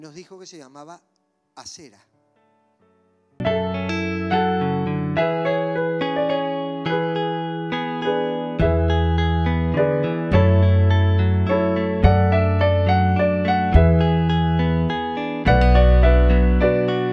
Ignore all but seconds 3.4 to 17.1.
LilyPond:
<<
  \new Staff \with { instrumentName = "Grand piano" } { \time 3/4 \key e \mixolydian \tempo 4 = 105 << { e''4. fis''4. | e''8 cis''8 b'8. d''16 cis''4 | b'2 b'4 | e''2 d''4 |
cis''2 cis''4 | fis''8 e''8 d''8 fis''8 d''8 fis''8 | e''2 r4 | fis''8 d''8 e''4 d''4 | } \\ { a'4. a'4. | b'4. r4. | gis'2 <d' gis'>4 | <gis' b'>2 <gis' b'>4 |
<e' a'>2 <e' a'>4 | <a' d''>4. r4. | <gis' b'>2 r4 | <b' d''>4 b'4 <fis' b'>4 | } >> }
  \new Staff \with { instrumentName = "Clean electric guitar" } { \time 3/4 \key e \mixolydian << { a'8 cis'16 e'8. a'4. | gis'8 gis'4 gis'8 gis'4 | gis'8 gis'4 gis'8 gis'4 | r8 gis'8 gis'2 |
<fis a e' a'>8 e'8 a'4 e'8 a8~ | a8 d'8 a'4 d'8 a8 | r8 gis'8 gis'4 gis'8 d'8 | a16 b16 fis'8 d'8 b8 d'8 fis'8 | } \\ { fis,4. fis8 cis8 d8 | e4. cis'4. | e4. b4. | e4. b8 d8 e8 |
fis,4. fis4. | fis,4. fis4. | e4. b4. | b,4. fis4. | } >> }
  \new Staff \with { instrumentName = "Upright bass" } { \clef bass \time 3/4 \key e \mixolydian r2. | r2. | r2. | e,2 r4 |
fis,2 r4 | fis,2 r4 | e,2 r4 | b,,2 r4 | }
>>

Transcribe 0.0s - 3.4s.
nos dijo que se llamaba Acera.